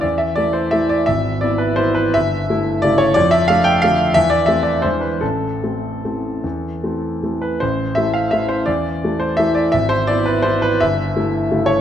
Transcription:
X:1
M:3/4
L:1/8
Q:1/4=171
K:Am
V:1 name="Grand piano"
d e d c e d | e2 d B c B | e4 d ^c | d e f g f2 |
e d e d c B | A6- | A4 z B | c2 e f e c |
d3 c e d | e c d B c B | e4 z ^c |]
V:2 name="Grand piano"
E,,2 [E,A,E]2 [E,A,E]2 | ^G,,,2 [B,E]2 [E,B,E]2 | G,,,2 [A,E]2 [^C,A,E]2 | F,,2 [A,D]2 [D,A,D]2 |
E,,2 [A,C]2 [E,,E,^G,D]2 | A,,,2 [A,C]2 [E,A,C]2 | E,,2 [E,A,C]2 [E,A,C]2 | A,,,2 [A,E]2 [E,A,E]2 |
E,,2 [E,A,E]2 [E,A,E]2 | ^G,,,2 [B,E]2 [E,B,E]2 | G,,,2 [A,E]2 [^C,A,E]2 |]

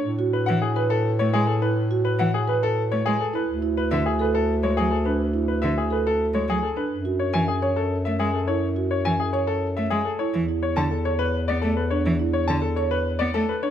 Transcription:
X:1
M:3/4
L:1/16
Q:1/4=105
K:F#m
V:1 name="Grand piano"
z2 B f G B A z c G A B | z2 B f G B A z c G A B | z2 B e G B A z c G A B | z2 B e G B A z c G A B |
z2 c g G c A z e G A c | z2 c g G c A z e G A c | z2 c a A c B z d A B c | z2 c a A c B z d A B c |]
V:2 name="Marimba"
z F z3 B z4 z E | z F z3 B z4 z E | z E z3 A z4 z D | z E z3 A z4 z D |
z F z3 c z4 z E | z F z3 c z4 z E | z E z3 c z4 z D | z E z3 c z4 z D |]
V:3 name="Cello" clef=bass
z3 E, z4 A, G, z2 | z3 E, z4 A, G, z2 | z3 D, z4 G, F, z2 | z3 D, z4 G, F, z2 |
z3 E, z4 A, G, z2 | z3 E, z4 A, G, z2 | E, z2 D, z4 B, A, z2 | E, z2 D, z4 B, A, z2 |]
V:4 name="Bass clarinet" clef=bass
A,,12- | A,,12 | D,,12- | D,,12 |
F,,12- | F,,12 | E,,12- | E,,12 |]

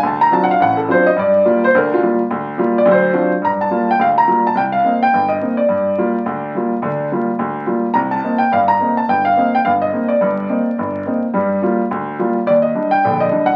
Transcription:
X:1
M:4/4
L:1/8
Q:"Swing" 1/4=212
K:Gm
V:1 name="Grand piano"
a b (3a ^f ^e f A c _e | d3 c B F z2 | z3 d c3 z | b a2 g f b2 a |
g f2 g2 e2 d- | d6- d z | z8 | b a2 g f b2 a |
g f2 g f e2 d- | d6- d z | z8 | d e2 g2 e2 ^f |]
V:2 name="Grand piano"
D,,2 [^F,CD^E] z A,,,2 [F,CDE] z | G,,2 [G,B,F] z [D,,D,]2 [G,B,F] z | D,,2 [G,B,F] z [D,,^F,]2 [F,CD^E] z | G,,2 [G,B,F] z D,,2 [G,B,F] z |
C,,2 [B,CE] z G,,,2 [B,CE] z | G,,2 [G,B,F] z D,,2 [G,B,F] z | [D,,D,]2 [G,B,F] z D,,2 [G,B,F] z | [C,,C,]2 [B,CE] z [G,,,G,,]2 [B,CE] z |
G,,,2 [B,CE] z G,,,2 [B,CE] z | [G,,,G,,]2 [B,CE] z G,,,2 [B,CE] z | [G,,G,]2 [G,B,F] z D,,2 [G,B,F] z | E,,2 [G,DE] z [B,,,D,]2 [G,DE] z |]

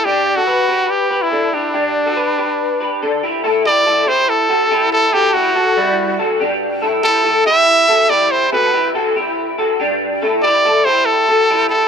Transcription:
X:1
M:4/4
L:1/16
Q:1/4=142
K:G
V:1 name="Trumpet"
G3 F4- F G3 E3 D2- | D12- D2 z2 | z2 d4 c2 A6 A2 | G2 F8 z6 |
z2 A4 e6 d2 c2 | B4 z12 | z2 d4 c2 A6 A2 |]
V:2 name="Clean electric guitar"
[DG]3 [FA] [GB]2 [GB]4 [GB]2 [DA]2 [EG]2 | [DG]3 [FA] [GB]2 [GB]4 [GB]2 [DA]2 [EG]2 | [EA]2 [EG]2 [EA]2 [EG]4 [FA]2 [EG]4 | [FA]2 [EG]2 [FA]2 [G,E]4 [FA]2 [DG]4 |
[EA]2 [EG]2 [EA]2 [EG]4 [FA]2 [EG]4 | [FA]2 [EG]2 [FA]2 [EG]4 [FA]2 [DG]4 | [EA]2 [EG]2 [EA]2 [EG]4 [FA]2 [EG]4 |]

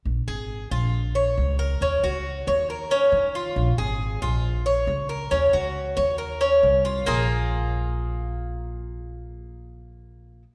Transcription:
X:1
M:4/4
L:1/8
Q:1/4=137
K:Bbm
V:1 name="Cuban tres"
z A2 F2 d2 B | D G2 d B D2 F- | F A2 F2 d2 B | D G2 d B D2 F |
[B,FA]8- | [B,FA]8 |]
V:2 name="Upright bass" clef=bass
B,,, A,,,2 B,,,3 D,,2 | E,, D,,2 E,,3 E,2 | B,,, A,,,2 B,,,3 D,,2 | E,, D,,2 E,,3 C,,2 |
B,,,8- | B,,,8 |]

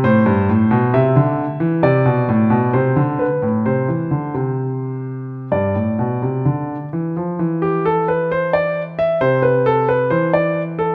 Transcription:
X:1
M:4/4
L:1/16
Q:1/4=66
K:Ddor
V:1 name="Grand piano"
c4 e4 d4 c2 B2 | c8 d6 z2 | z G A B c d2 e c B A B c d2 A |]
V:2 name="Grand piano" clef=bass
A,, G,, A,, B,, C, D,2 E, C, B,, A,, B,, C, D,2 A,, | C, E, D, C,4- C, G,, A,, B,, C, D,2 E, F, | E,8 C,4 E,4 |]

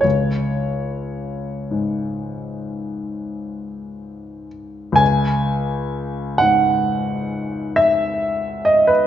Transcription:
X:1
M:9/8
L:1/16
Q:3/8=41
K:C#m
V:1 name="Grand piano"
c16 z2 | g6 f6 e4 d B |]
V:2 name="Grand piano" clef=bass
C,,6 G,,12 | C,,6 G,,12 |]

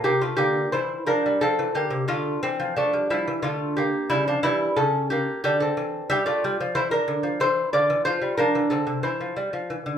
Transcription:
X:1
M:3/4
L:1/16
Q:1/4=90
K:Dm
V:1 name="Lute"
[B,G] [A,F] [B,G]2 [Ec]2 [DB]2 [CA]2 [B,G]2 | [A,F]2 [E,C]2 [F,D]2 [G,E]2 [A,F]2 [B,G]2 | [G,E] [F,D] [G,E]2 [^CA]2 [^A,G]2 [DG] [=C=A]3 | [K:F] [Ge] [Fd]3 [Ec] [DB]3 [Ec]2 [Fd]2 |
[Fc]2 [DB]2 [CA]2 [Ec]2 z4 |]
V:2 name="Lute" clef=bass
C,2 D,2 E,2 F, G, F, E, D, C, | D,2 z F, A, G, F, E, D,4 | ^C,2 E,2 C,4 D,2 E,2 | [K:F] G, A, G, F, E,2 D, F, E,2 D, E, |
F, G, F, E, D, C, E, F, G, F, E, D, |]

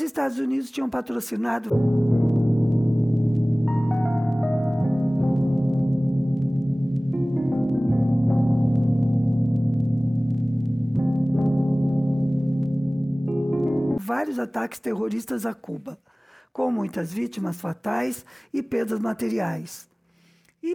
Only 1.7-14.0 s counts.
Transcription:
X:1
M:4/4
L:1/16
Q:"Swing 16ths" 1/4=78
K:Bbm
V:1 name="Tine electric piano"
[FA] z8 z b g f2 e2 | z12 [DF] [CE] [A,C] B,- | B, z12 z3 | z12 [FA] [DF] [CE] [B,D] |]
V:2 name="Tine electric piano" clef=bass
[B,,E,G,B,C]2 [B,,E,G,B,=DE]6 z8 | [D,F,A,C]2 [C,D,F,A,C]6 z8 | [B,,E,G,B,C]2 [B,,E,G,B,C]6 z8 | [D,F,A,C]2 [D,F,A,C]6 z8 |]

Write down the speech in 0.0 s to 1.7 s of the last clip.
Estados Unidos tinham patrocinado